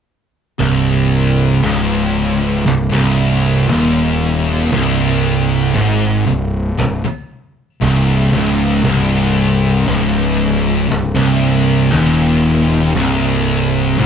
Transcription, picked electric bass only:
0.60 C1
1.64 C#1
2.66 C1
2.92 C1
3.70 D#1
4.73 C1
5.76 G#1
6.27 C1
6.78 C1
7.04 muted picked electric bass stroke
7.81 C1
8.34 C#1
8.84 C1
9.88 C#1
10.91 C1
11.16 C1
11.94 D#1
12.96 C1
14.00 G#1

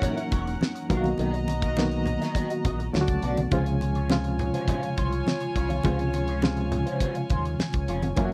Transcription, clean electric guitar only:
0.02 E4 A#4 C#5
0.17 muted clean electric guitar stroke
0.31 E4 A#4 C#5
0.46 muted clean electric guitar stroke
0.61 muted clean electric guitar stroke
0.75 muted clean electric guitar stroke
0.90 F#4 A#4 F5
1.04 muted clean electric guitar stroke
1.19 F#4 A#4 D#5
1.34 muted clean electric guitar stroke
1.48 muted clean electric guitar stroke
1.63 F#4 A#4 F5
1.77 muted clean electric guitar stroke
1.92 muted clean electric guitar stroke
2.21 F#4 A#4 D#5
2.35 F#4 A#4 D#5
2.50 muted clean electric guitar stroke
2.65 F#4 A#4 D#5
2.79 muted clean electric guitar stroke
2.94 muted clean electric guitar stroke
3.09 muted clean electric guitar stroke
3.23 D4 F#4 D5
3.37 muted clean electric guitar stroke
3.52 C#4 F4 C5
3.66 muted clean electric guitar stroke
3.81 muted clean electric guitar stroke
3.96 C#4 F4 C#5
4.10 muted clean electric guitar stroke
4.25 muted clean electric guitar stroke
4.54 C#4 F4 C5
4.69 C#4 F4 C5
4.83 muted clean electric guitar stroke
4.97 C#4 F4 C5
5.12 muted clean electric guitar stroke
5.26 muted clean electric guitar stroke
5.41 muted clean electric guitar stroke
5.56 C#4 F4 C#5
5.70 muted clean electric guitar stroke
5.85 C#4 F4 C5
6.00 muted clean electric guitar stroke
6.14 muted clean electric guitar stroke
6.29 C#4 F4 C#5
6.43 muted clean electric guitar stroke
6.57 muted clean electric guitar stroke
6.86 C#4 F4 C5
7.01 C#4 F4 C5
7.16 muted clean electric guitar stroke
7.30 C#4 F4 C5
7.45 muted clean electric guitar stroke
7.60 muted clean electric guitar stroke
7.74 muted clean electric guitar stroke
7.88 C#4 F4 C#5
8.03 muted clean electric guitar stroke
8.18 C#4 E4 A#4

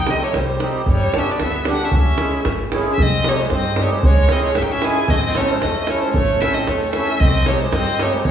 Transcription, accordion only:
0.05 G3 C4 D#4 G4
0.59 G3 C4 D#4 G4
1.13 G3 B3 D4 G4
1.65 G3 B3 D4 G4
2.18 G#3 C#4 E4 G#4
2.70 G#3 C#4 E4 G#4
3.23 G3 C4 D#4 G4
3.75 G3 C4 D#4 G4
4.27 G#3 C#4 E4 G#4
4.81 G#3 C#4 E4 G#4
5.34 A3 C#4 E4 A4
5.87 A3 C#4 E4 A4
6.40 A3 C#4 E4 A4
6.94 A3 C#4 E4 A4
7.46 G3 C4 D#4 G4
7.99 G3 C4 D#4 G4

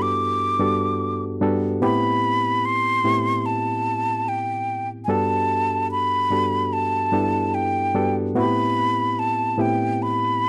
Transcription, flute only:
0.02 D6
1.84 B5
2.65 C6
3.46 A5
4.28 G5
5.04 G#5
5.11 A5
5.91 B5
6.73 A5
7.54 G5
8.37 B5
9.19 A5
9.61 G5
10.02 B5

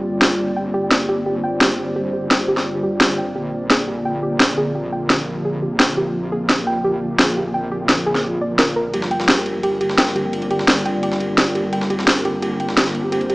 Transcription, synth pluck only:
0.22 G4
0.39 G4
0.56 G5
0.74 G4
1.09 G4
1.26 G4
1.44 G5
1.61 G4
1.96 G4
2.13 G4
2.31 G5
2.48 G4
2.83 G4
3.01 G4
3.18 G5
3.35 G4
3.70 G#4
3.88 G4
4.05 G5
4.23 G4
4.58 G#4
4.75 G4
4.92 G5
5.10 G4
5.45 G#4
5.62 G4
5.80 G5
5.97 G4
6.32 G#4
6.49 G4
6.67 G5
6.84 G4
7.19 G#4
7.37 G4
7.54 G5
7.72 G4
8.06 G#4
8.24 G4
8.41 D5
8.59 A#4
8.76 A#4
8.94 G4
9.11 G5
9.28 G4
9.63 G4
9.81 G4
9.98 G5
10.16 G4
10.51 G4
10.68 G4
10.85 G5
11.03 G4
11.38 G4
11.55 G4
11.73 G5
11.90 G4
12.25 G4
12.43 G4
12.60 G5
12.77 G4
13.12 G4
13.30 G4

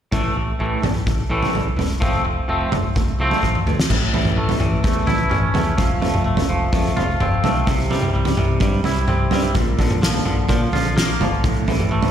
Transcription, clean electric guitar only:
0.12 A2 E3 A3
0.36 A2 E3
0.59 A2 E3 A3
0.83 A2 E3
1.07 A2 E3
1.30 A2 E3 A3
1.53 A2 E3
1.77 A2 E3
2.00 F3 A3 C4
2.25 F3 A3
2.48 F3 A3 C4
2.72 F3 A3
2.96 F3 A3
3.20 F3 A3 C4
3.43 F3 A3
3.67 F3 A3
3.90 A2
4.14 E3
4.38 A3
4.61 E3
4.84 A3
5.07 E4
5.30 C#4
5.54 A3
5.78 F3
6.02 A3
6.26 A3
6.49 F3
6.73 A3
6.97 F4
7.21 C4
7.44 A3
7.67 C3
7.91 G3
8.13 G3
8.38 C3
8.62 G3
8.85 E4
9.08 C4
9.32 G3
9.55 A#2
9.80 D3
10.02 F3
10.26 D3
10.49 F3
10.73 F4
10.96 A#3
11.21 F3
11.44 A2
11.68 E3
11.91 A3

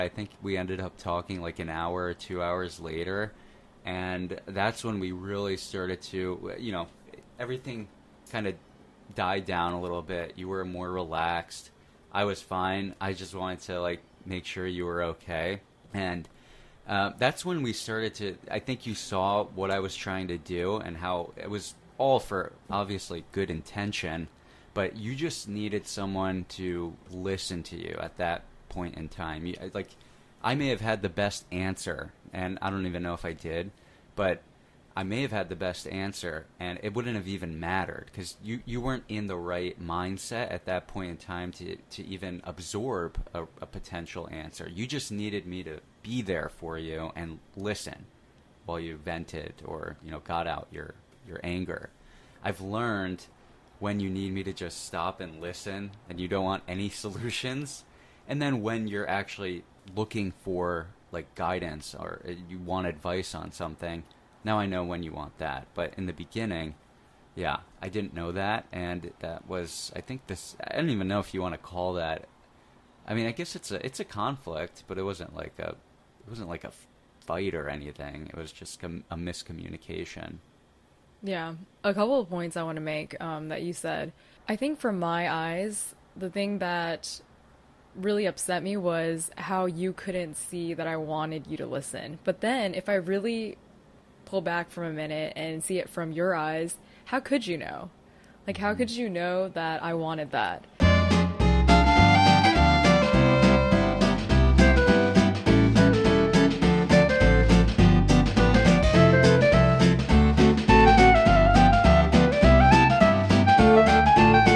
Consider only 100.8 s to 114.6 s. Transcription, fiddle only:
100.81 D5
101.68 F5
101.85 F5
102.15 G5
102.43 G5
102.54 F5
102.85 D5
103.02 C5

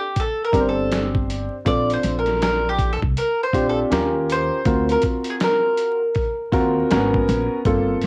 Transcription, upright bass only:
0.53 G1
1.66 A#1
2.04 A#1
3.02 C2
3.53 A#1
3.91 D#2
4.66 D2
6.52 D#2
6.91 G#1
7.29 A#1
7.65 G1

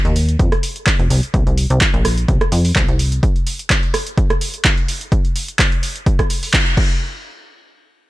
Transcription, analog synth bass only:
0.05 D#2
0.39 F2
0.99 F1
1.10 C2
1.34 C2
1.47 C2
1.70 C2
1.94 A#1
2.28 C2
2.52 F2
2.76 C2
2.88 C2

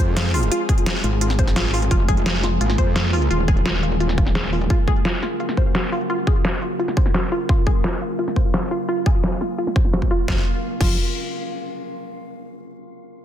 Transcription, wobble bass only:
0.00 F2
1.04 G#1
1.91 F1
2.08 F1
2.61 G#1
2.78 F2
3.31 D#1
10.28 F1
10.81 F1

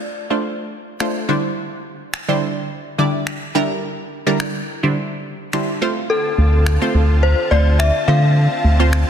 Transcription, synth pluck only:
0.30 A3 D4 F4 C5
1.00 A3 D4 F4 C5
1.29 D3 G3 D4 E4 C5
2.28 D3 G3 D4 E4 C5
2.98 D3 G3 D4 E4 D5
3.55 D3 G3 D4 E4 A#4
4.26 D3 G3 D4 E4 A#4
4.83 D3 G3 D4 E4 C5
5.53 D3 G3 D4 E4 C5
5.82 A3 C4 F4 C5
6.81 A3 C4 F4 C5
7.51 A3 C4 F4 C5
8.08 A3 C4 F4 C5
8.80 A3 C4 F4 C5

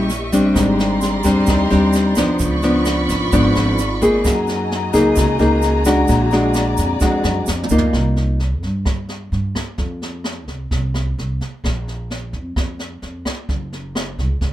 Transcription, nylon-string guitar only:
Already playing: A#2
0.32 G3 C4 D4
0.55 G#2
1.24 G3 C4 D4
1.47 D#3
1.70 G3 C4 D4
2.17 F3 B3 D4
2.39 C#3
2.63 F3 B3 D4
3.32 G#2 F3 B3 D4
4.01 A#3 D#4 G#4
4.24 F#3
4.93 A#3 D#4 G#4
5.15 C#3
5.39 A#3 D#4 G#4
5.85 G#3 D4 F#4
6.09 A#2
6.32 G#3 D4 F#4
7.01 F2 G#3 D4 F#4
7.71 A#3 D#4 F4

